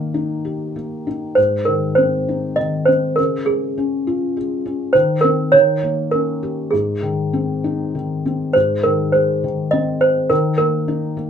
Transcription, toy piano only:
Already playing: D#5
1.35 C5
1.65 A#4
1.95 C5
2.56 D#5
2.85 C5
3.16 A#4
3.46 G#4
4.93 C5
5.21 A#4
5.52 C#5
6.11 A#4
6.71 G#4
8.53 C5
8.83 A#4
9.12 C5
9.71 D#5
10.01 C5
10.30 A#4
10.58 A#4

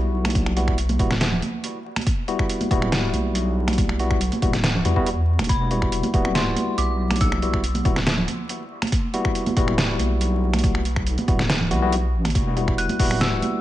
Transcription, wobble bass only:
Already playing: B1
0.99 D1
2.71 D1
3.14 B1
4.42 D1
4.85 E2
5.39 E1
5.49 E1
6.14 D1
6.78 B1
7.85 D1
9.57 D1
9.99 B1
11.28 D1
11.71 B1
12.14 A1
12.35 E1
12.99 D1

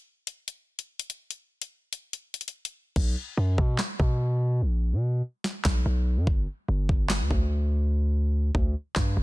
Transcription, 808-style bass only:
2.96 B1
3.37 F#2
3.58 B2
4.00 B2
4.62 A#1
4.93 B2
5.65 B1
5.86 B1
6.17 F#2
6.27 G1
6.68 G1
6.89 G1
7.20 D2
7.31 D2
8.55 D2
8.96 G2
9.17 G1

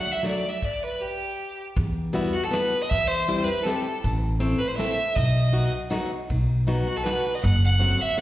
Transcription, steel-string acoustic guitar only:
0.23 F#3 A3 D4 F#4
2.13 G3 B3 E4 F#4
2.51 G3 B3 E4 F#4
3.28 G3 C4 E4 G4
3.65 G3 C4 E4 G4
4.40 A3 C4 E4 A4
4.78 A3 C4 E4 A4
5.52 F#3 B3 D#4 F#4
5.90 F#3 B3 D#4 F#4
6.67 F#3 B3 D#4 F#4
7.05 F#3 B3 D#4 F#4
7.79 F#3 A3 C4 F#4
8.17 F#3 A3 F#4

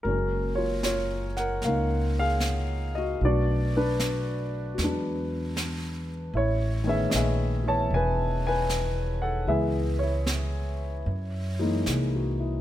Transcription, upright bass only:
0.05 F#1
1.64 C#2
3.21 B1
4.78 E2
6.33 A1
7.14 A#1
7.90 E1
9.47 C#2
11.06 F#2
11.87 C2

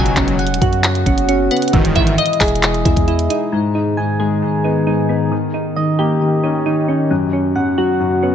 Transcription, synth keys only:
Already playing: F#3
0.17 C#4
0.39 F#5
0.61 F#4
1.06 C#4
1.29 C#4
1.51 B3
1.73 E3
1.96 E4
2.18 D#5
2.41 G#4
2.85 E4
3.08 E4
3.30 D#4
3.52 G#3
3.75 D#4
3.97 G#5
4.20 G#4
4.64 D#4
4.87 D#4
5.09 B3
5.32 D#3
5.54 D#4
5.76 D#5
5.99 G4
6.44 D#4
6.66 D#4
6.88 C#4
7.11 F#3
7.33 C#4
7.56 F#5
7.78 F#4
8.23 C#4

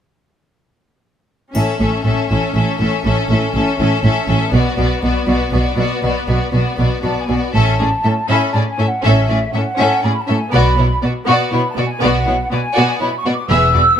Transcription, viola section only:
1.54 C#4
1.80 C#4
2.05 C#4
2.30 C#4
2.55 C#4
2.80 C#4
3.06 C#4
3.30 C#4
3.54 C#4
3.79 C#4
4.03 C#4
4.28 C#4
4.52 B3
4.77 B3
5.03 B3
5.27 B3
5.52 B3
5.78 B3
6.04 B3
6.29 B3
6.53 B3
6.78 B3
7.04 B3
7.29 B3
7.55 C#4
7.79 C#4
8.05 C#4
8.29 C#4
8.54 C#4
8.79 C#4
9.04 C#4
9.29 C#4
9.54 C#4
9.78 C#4
10.02 C#4
10.28 C#4
10.52 B3
10.77 B3
11.03 B3
11.27 B3
11.52 B3
11.77 B3
12.01 B3
12.27 B3
12.52 B3
12.77 B3
13.01 B3
13.26 B3
13.49 B3
13.74 B3

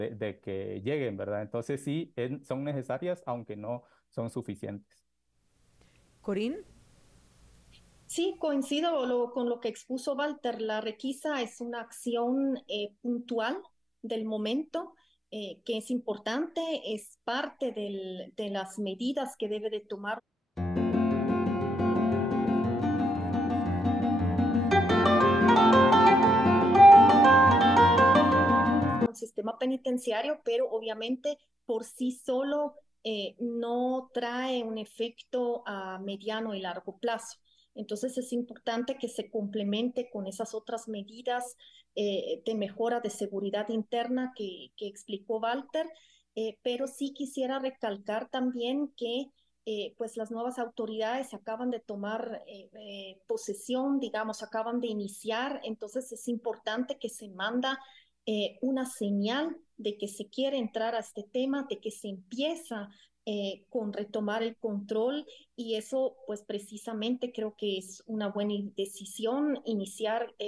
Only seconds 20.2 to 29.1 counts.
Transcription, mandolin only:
24.71 G4
24.89 A4
25.05 D5
25.20 C5
25.48 A#4
25.56 A4
25.73 C5
25.92 A4
26.06 G4
26.23 A4
26.75 G4
26.92 A4
27.09 D5
27.24 C5
27.51 A#4
27.61 A4
27.76 A#4
27.98 C5
28.15 D5
28.32 C5

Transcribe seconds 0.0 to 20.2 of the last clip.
de, que lleguen, ¿verdad? Entonces sí, son necesarias, aunque no son suficientes. Corín. Sí, coincido con lo que expuso Walter. La requisa es una acción eh, puntual del momento eh, que es importante, es parte de las medidas que debe de tomar